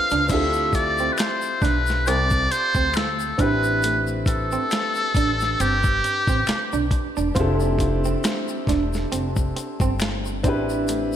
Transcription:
Already playing: C4 D4 F4 A4 B4 F5
0.10 C#2 D4, closed hi-hat, shaker
0.28 D2 C4 D4 E4 F4 E5, kick, closed hi-hat, crash, shaker
0.33 G4 A4
0.53 shaker
0.73 D5, muted clean electric guitar stroke, kick, closed hi-hat, shaker
0.98 C4, shaker
1.13 B4
1.18 C5, finger snap, snare, closed hi-hat, shaker
1.42 shaker
1.62 B1 D4 B4, kick, snare, closed hi-hat, shaker
1.87 snare, shaker
2.06 C2 C4 D5, closed hi-hat, shaker
2.30 kick, shaker
2.51 C5, muted clean electric guitar stroke, closed hi-hat, shaker
2.75 D2 C4, kick, shaker
2.94 A4, finger snap, snare, closed hi-hat, shaker
3.20 shaker
3.38 A1 C4 D4 E4 B4, kick, closed hi-hat, shaker
3.42 G4 B4
3.64 shaker
3.83 A3, closed hi-hat, shaker
4.07 shaker
4.26 A4, muted clean electric guitar stroke, kick, closed hi-hat, shaker
4.52 C4, shaker
4.71 finger snap, snare, closed hi-hat, shaker
4.95 shaker
5.15 A1 D4, kick, closed hi-hat, shaker
5.40 snare, shaker
5.60 G1 C4 G4, closed hi-hat, shaker
5.84 kick, shaker
6.04 muted clean electric guitar stroke, closed hi-hat, shaker
6.27 A1 C4, kick, shaker
6.47 finger snap, muted upright bass stroke, snare, closed hi-hat, shaker
6.73 B1 D4, shaker
6.91 muted clean electric guitar stroke, kick, closed hi-hat, shaker
7.17 E1 D4, shaker
7.35 F1 C4 D4 E4 F4 G4, kick, closed hi-hat, shaker
7.40 A4
7.60 shaker
7.79 muted clean electric guitar stroke, kick, closed hi-hat, shaker
8.05 C4, shaker
8.24 finger snap, snare, closed hi-hat, shaker
8.48 shaker
8.67 E1 D4, kick, snare, closed hi-hat, shaker
8.93 snare, shaker
9.12 F1 C4, closed hi-hat, shaker
9.36 kick, shaker
9.56 muted clean electric guitar stroke, closed hi-hat, shaker
9.80 G1 C4, kick, shaker
10.00 finger snap, snare, closed hi-hat, shaker
10.26 shaker
10.43 A1 C4 D4 E4, kick, closed hi-hat, shaker
10.48 G4 B4
10.70 shaker
10.88 A3, closed hi-hat, shaker

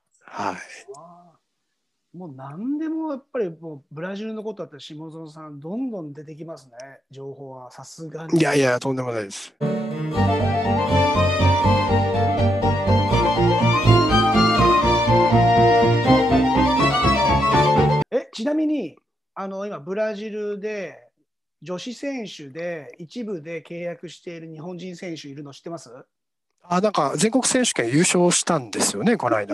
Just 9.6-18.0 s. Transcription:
Already playing: A3 F#4 A4 A#4 D5
9.65 F#3
9.91 D#3
10.11 A#3 D4 G4
10.15 G1 G2 A#3 A#4 G5 A#5
10.27 D4 A4 F5 A5
10.39 G1 G2 A#3 G4 D#5 G5
10.52 D4 A4 F5 A5
10.65 G1 G2 A#3 A#4 G5 A#5
10.76 D4 C5 A5 C6
10.86 F#2 C4 D4 A4 A5
10.90 F#1 F#2 C4 D5 D6
11.03 D4
11.15 F#1 F#2 C4 D#5 C6 D#6
11.28 D4
11.39 F#1 F#2 C4 D5 A#5 D6
11.53 D4
11.61 G1 G2 A#3 D4 G4 C5
11.65 G2 A#3 A5 C6
11.78 D4
11.89 G1 G2 A#3 A#4 G5 A#5
12.02 D4
12.13 G1 G2 A#3 A4 F5 A5
12.27 D4
12.38 G1 G2 A#3 G4 D5 G5
12.51 D4
12.62 G1 G2 A#3 A#4 G5 A#5
12.76 D4
12.87 G1 G2 A#3 C5 A5 C6
13.00 D4
13.08 A#1 A#2 A#3 D4 F4 A#5 D6
13.12 A#2 D5
13.23 D4 C5 A5 C6
13.35 A#1 A#2 F4 A#4 G5 A#5
13.48 D4 C5 A5 C6
13.61 A#1 A#2 F4 D5 A#5 D6
13.73 D4 D#5 C6 D#6
13.81 A1 A2 C4 D#4 F4 C6
13.86 A2 F4 F5 F6
13.99 D#4
14.09 A1 A2 F4 G5 D#6 G6
14.22 D#4
14.34 A1 A2 F4 F5 D6 F6
14.48 D#4
14.55 A#2 A#3 D4 F4
14.59 A#1 A#2 F4 D#5 C6 D#6
14.72 D4
14.83 A#1 A#2 F4 D5 A#5 D6
14.96 D4
15.07 A#1 A#2 F4 C5 A5 C6
15.21 D4
15.32 A#1 A#2 F4 A#4 F5 A#5
15.45 D4
15.57 A#1 A#2 F4
15.70 D4
15.81 A#1 A#2 F4
15.94 D4
16.03 C2 C3 C4 D#4 C5 G5 C6
16.18 A#4 G5 A#5
16.30 C2 C3 D#4 A4 F5 A5
16.43 A#4 G5 A#5
16.55 C2 C3 D#4 C5 A5 C6
16.67 D5 A#5 D6
16.76 C#2 C#3 A#3 E4 E5 C#6 E6
16.92 F#5 D6 F#6
17.03 C#2 C#3 E4 E5 C#6 E6
17.16 D5 A#5 D6
17.28 C#2 C#3 E4 C#5 A5 C#6
17.41 E5 C#6 E6
17.48 D3 A3 D4 F#4
17.53 D2 D3 F#4 D5 A5 D6
17.65 C5 A5 C6
17.77 D2 D3 F#4 A#4 G5 A#5
17.89 C5 A5 C6

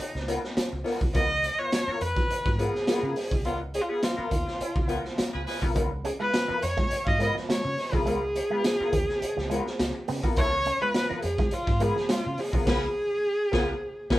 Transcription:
Already playing: D#4
0.00 muted hollow-body jazz guitar stroke, closed hi-hat
0.14 C#2, muted hollow-body jazz guitar stroke, snare
0.28 B3 F4 A#4, closed hi-hat
0.42 muted hollow-body jazz guitar stroke, snare
0.56 muted hollow-body jazz guitar stroke, muted fingered electric bass stroke, snare, closed hi-hat
0.72 C#2, muted hollow-body jazz guitar stroke
0.84 B3 F4 A#4, snare, open hi-hat
1.01 C2, muted hollow-body jazz guitar stroke, kick
1.13 C#2 B3 F4 A#4 D#5, kick, closed hi-hat
1.28 muted hollow-body jazz guitar stroke
1.43 muted hollow-body jazz guitar stroke, closed hi-hat
1.58 B3 F4 B4 C#5
1.72 muted hollow-body jazz guitar stroke, snare, closed hi-hat
1.88 B3 F4 A#4, muted fingered electric bass stroke
2.01 F2 B4, muted hollow-body jazz guitar stroke, closed hi-hat
2.17 muted hollow-body jazz guitar stroke, kick, snare
2.30 muted hollow-body jazz guitar stroke, muted fingered electric bass stroke, closed hi-hat
2.46 G#2, muted hollow-body jazz guitar stroke, kick, snare
2.59 B3 F4 G#4 A#4, closed hi-hat
2.74 muted hollow-body jazz guitar stroke, snare
2.87 B3 F4 A#4, snare, closed hi-hat
3.03 C#3
3.16 muted hollow-body jazz guitar stroke, snare, open hi-hat
3.31 C2, muted hollow-body jazz guitar stroke, kick
3.45 C#2 B3 F4 A#4, closed hi-hat
3.61 muted hollow-body jazz guitar stroke
3.74 G#4, muted hollow-body jazz guitar stroke, closed hi-hat
3.82 F4
3.89 B3 F4 G#4 B4
4.03 F4, muted hollow-body jazz guitar stroke, snare, closed hi-hat
4.17 B3 F4 A#4, muted fingered electric bass stroke
4.31 D#2, muted hollow-body jazz guitar stroke, kick, closed hi-hat
4.46 muted hollow-body jazz guitar stroke, snare
4.60 muted hollow-body jazz guitar stroke, muted fingered electric bass stroke, closed hi-hat
4.75 C#2, muted hollow-body jazz guitar stroke, kick
4.88 B3 F4 G#4 A#4 B4, closed hi-hat
5.04 muted hollow-body jazz guitar stroke, snare
5.18 muted hollow-body jazz guitar stroke, muted fingered electric bass stroke, snare, closed hi-hat
5.33 C#2 F4 G#4 B4, muted hollow-body jazz guitar stroke
5.46 F4 G#4 B4, snare, open hi-hat
5.61 C2 B3 F4 A#4, kick
5.75 C#2 B3 F4 A#4, kick, closed hi-hat
5.90 muted hollow-body jazz guitar stroke, muted clean electric guitar stroke
6.04 C#4 G#4, muted hollow-body jazz guitar stroke, closed hi-hat
6.19 G#3 B3 F4 B4
6.32 muted hollow-body jazz guitar stroke, snare, closed hi-hat
6.48 F3 B3 F4 A#4, muted fingered electric bass stroke
6.62 F2 C#5, muted clean electric guitar stroke, muted hollow-body jazz guitar stroke, closed hi-hat
6.77 G#3, muted hollow-body jazz guitar stroke, kick, snare
6.90 muted clean electric guitar stroke, muted fingered electric bass stroke, muted hollow-body jazz guitar stroke, closed hi-hat
7.04 G#2 D#5 F5, muted hollow-body jazz guitar stroke, kick
7.19 G#3 B3 F4 A#4 D#5, closed hi-hat
7.35 F3, muted hollow-body jazz guitar stroke, snare
7.48 G#3 C#5, muted hollow-body jazz guitar stroke, snare, closed hi-hat
7.64 C#3, muted hollow-body jazz guitar stroke
7.78 muted clean electric guitar stroke, snare, open hi-hat
7.92 C2 F3 B3 F4 G#4 A#4, kick
8.06 C#2 G#3 B3 F4 A#4, closed hi-hat
8.23 muted hollow-body jazz guitar stroke
8.36 muted clean electric guitar stroke, muted hollow-body jazz guitar stroke, closed hi-hat
8.50 G#3 B3 F4 B4
8.64 muted hollow-body jazz guitar stroke, snare, closed hi-hat
8.80 B3 F4 A#4, muted fingered electric bass stroke
8.93 D#2 F3, muted hollow-body jazz guitar stroke, kick, closed hi-hat
9.09 muted hollow-body jazz guitar stroke, snare
9.21 muted clean electric guitar stroke, muted fingered electric bass stroke, muted hollow-body jazz guitar stroke, closed hi-hat
9.37 C#2 F3, muted hollow-body jazz guitar stroke, snare
9.50 G#3 B3 F4 A#4, closed hi-hat
9.66 muted hollow-body jazz guitar stroke, snare
9.79 C#2, muted clean electric guitar stroke, muted hollow-body jazz guitar stroke, snare, closed hi-hat
9.95 muted hollow-body jazz guitar stroke
10.08 C#3 B3, snare, open hi-hat
10.23 B3 F4 A#4, kick
10.36 C#2 B3 F4 A#4 C#5, kick, closed hi-hat
10.52 muted clean electric guitar stroke, muted hollow-body jazz guitar stroke
10.65 C#4, muted hollow-body jazz guitar stroke, closed hi-hat
10.80 G#3 B3 F4 B4
10.94 muted hollow-body jazz guitar stroke, snare, closed hi-hat
11.09 F3 B3 F4 A#4, muted fingered electric bass stroke
11.22 F2 G#4, muted hollow-body jazz guitar stroke, muted clean electric guitar stroke, closed hi-hat
11.38 G#3, muted hollow-body jazz guitar stroke, kick, snare
11.51 F4, muted hollow-body jazz guitar stroke, muted clean electric guitar stroke, muted fingered electric bass stroke, closed hi-hat
11.67 G#2, muted hollow-body jazz guitar stroke, kick, snare
11.80 G#3 B3 F4 G#4 A#4, closed hi-hat
11.95 F3, muted hollow-body jazz guitar stroke, snare
12.09 G#3 F4, muted hollow-body jazz guitar stroke, snare, closed hi-hat
12.24 C#3, muted hollow-body jazz guitar stroke
12.38 G#4, muted clean electric guitar stroke, snare, open hi-hat
12.52 C2 F3 B3 F4 G#4 A#4, kick
12.66 C#2 B3 F4 G#4 A#4 B4, kick, snare, crash
13.52 C#2 B3 F4 G#4 A#4 B4, kick, snare
14.10 C#2 B3 F4 G#4 A#4 B4, kick, snare

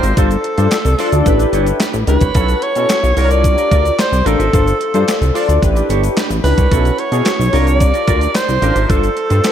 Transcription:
Already playing: C5
0.03 G#1 F4 A#4 E5, closed hi-hat, shaker
0.17 G1 D4 F4 A4 C5, kick, closed hi-hat, shaker
0.30 muted clean electric guitar stroke, closed hi-hat, shaker
0.44 muted clean electric guitar stroke, closed hi-hat
0.58 G2 D4 F4 A4 C5, closed hi-hat, shaker
0.71 muted clean electric guitar stroke, snare, clap, closed hi-hat, shaker
0.85 C2, muted clean electric guitar stroke, shaker
0.98 D4 F4 A4 C5 D5, open hi-hat, shaker
1.12 D2, muted clean electric guitar stroke, closed hi-hat, shaker
1.26 A1 D4 E4 G4 B4, muted clean electric guitar stroke, kick, closed hi-hat, shaker
1.39 D4 G4 B4, closed hi-hat, shaker
1.53 G1 D4 G4 C#5, closed hi-hat, shaker
1.66 muted clean electric guitar stroke, closed hi-hat, shaker
1.80 D4 G4 B4, snare, clap, closed hi-hat, shaker
1.94 A1 G4 B4, muted clean electric guitar stroke, shaker
2.07 C#2 D4 E4 G4 B4, muted clean electric guitar stroke, closed hi-hat, shaker
2.21 C2 D4 G4 C#5, kick, closed hi-hat, shaker
2.35 B1 C#4 E4 F#4 A4 C#5, kick, closed hi-hat, shaker
2.48 muted clean electric guitar stroke, closed hi-hat, shaker
2.62 C#5, muted clean electric guitar stroke, closed hi-hat
2.75 B2 C#4 E4 F#4 A4 C#5, closed hi-hat, shaker
2.89 muted clean electric guitar stroke, snare, clap, closed hi-hat, shaker
3.03 B1, muted clean electric guitar stroke, shaker
3.17 C2 D4 F4 G4 A4 A#4 D5, open hi-hat, shaker
3.24 A#4
3.31 D5, muted clean electric guitar stroke, closed hi-hat, shaker
3.44 muted clean electric guitar stroke, kick, closed hi-hat, shaker
3.58 F4 A#4 D5, closed hi-hat, shaker
3.71 D2 F4 A#4 D5, kick, closed hi-hat, shaker
3.85 muted clean electric guitar stroke, closed hi-hat, shaker
3.98 C5, muted clean electric guitar stroke, snare, clap, closed hi-hat, shaker
4.12 C2 G4 C5, muted clean electric guitar stroke, shaker
4.25 A1 D4 F4 G4 A4 A#4 D5, closed hi-hat, shaker
4.39 G#1 F4 A#4 E5, closed hi-hat, shaker
4.53 G1 D4 F4 A4 C5, kick, closed hi-hat, shaker
4.67 muted clean electric guitar stroke, closed hi-hat, shaker
4.80 muted clean electric guitar stroke, closed hi-hat
4.94 G2 D4 F4 A4 C5, closed hi-hat, shaker
5.08 snare, clap, closed hi-hat, shaker
5.21 C2, muted clean electric guitar stroke, closed hi-hat, shaker
5.34 D4 F4 A4 C5 D5, open hi-hat, shaker
5.48 D2, muted clean electric guitar stroke, closed hi-hat, shaker
5.62 A1 D4 E4 G4 B4, muted clean electric guitar stroke, kick, closed hi-hat, shaker
5.75 D4 G4 B4, closed hi-hat, shaker
5.89 G1 D4 G4 C#5, closed hi-hat, shaker
6.03 muted clean electric guitar stroke, closed hi-hat, shaker
6.17 D4 G4 B4, snare, clap, closed hi-hat, shaker
6.30 A1 G4 D5, muted clean electric guitar stroke, closed hi-hat, shaker
6.44 C#2 D4 E4 G4 B4, muted clean electric guitar stroke, open hi-hat, shaker
6.57 C2 D4 G4 C#5, kick, closed hi-hat, shaker
6.71 B1 C#4 E4 F#4 A4 C#5, kick, closed hi-hat, shaker
6.85 muted clean electric guitar stroke, closed hi-hat, shaker
6.98 C#5, muted clean electric guitar stroke, closed hi-hat
7.12 B2 C#4 E4 F#4 G#4 A4 C#5, closed hi-hat, shaker
7.25 muted clean electric guitar stroke, snare, clap, closed hi-hat, shaker
7.40 B1, muted clean electric guitar stroke, shaker
7.52 C2 D4 F4 G4 A#4 D5, open hi-hat, shaker
7.67 D5, muted clean electric guitar stroke, closed hi-hat, shaker
7.80 muted clean electric guitar stroke, kick, closed hi-hat, shaker
7.94 F4 A#4 D5, closed hi-hat, shaker
8.07 D2 F4 A#4 D5, kick, closed hi-hat, shaker
8.21 muted clean electric guitar stroke, closed hi-hat, shaker
8.34 C5, muted clean electric guitar stroke, snare, clap, closed hi-hat, shaker
8.48 C2 G4 A#4, muted clean electric guitar stroke, shaker
8.62 A1 D4 F4 G4 A#4 D5, closed hi-hat, shaker
8.76 G#1 F4 A#4 E5, closed hi-hat, shaker
8.89 G1 D4 F4 A4 C5, kick, closed hi-hat, shaker
9.03 muted clean electric guitar stroke, closed hi-hat, shaker
9.17 muted clean electric guitar stroke, closed hi-hat
9.30 G2 D4 F4 A4 C5, closed hi-hat, shaker
9.44 muted clean electric guitar stroke, snare, clap, closed hi-hat, shaker

